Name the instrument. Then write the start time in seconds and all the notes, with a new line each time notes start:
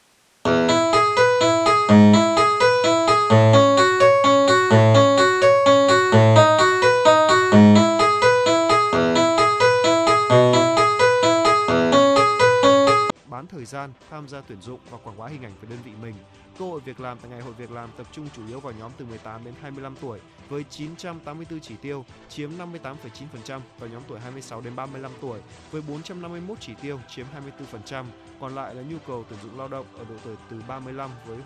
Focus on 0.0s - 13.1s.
harpsichord
0.46 E2
0.69 E4
0.93 G#4
1.17 B4
1.41 E4
1.66 G#4
1.89 G#2
2.14 E4
2.37 G#4
2.61 B4
2.84 E4
3.08 G#4
3.30 A2
3.53 C#4
3.77 F#4
4.00 C#5
4.24 C#4
4.48 F#4
4.71 A2
4.95 C#4
5.18 F#4
5.42 C#5
5.66 C#4
5.89 F#4
6.12 A2
6.36 D#4
6.59 F#4
6.82 B4
7.05 D#4
7.29 F#4
7.52 G#2
7.76 E4
7.99 G#4
8.22 B4
8.46 E4
8.70 G#4
8.93 E2
9.16 E4
9.38 G#4
9.60 B4
9.84 E4
10.07 G#4
10.30 B2
10.53 E4
10.77 G#4
11.00 B4
11.23 E4
11.45 G#4
11.69 E2
11.92 C#4
12.16 G#4
12.40 B4
12.63 C#4
12.87 G#4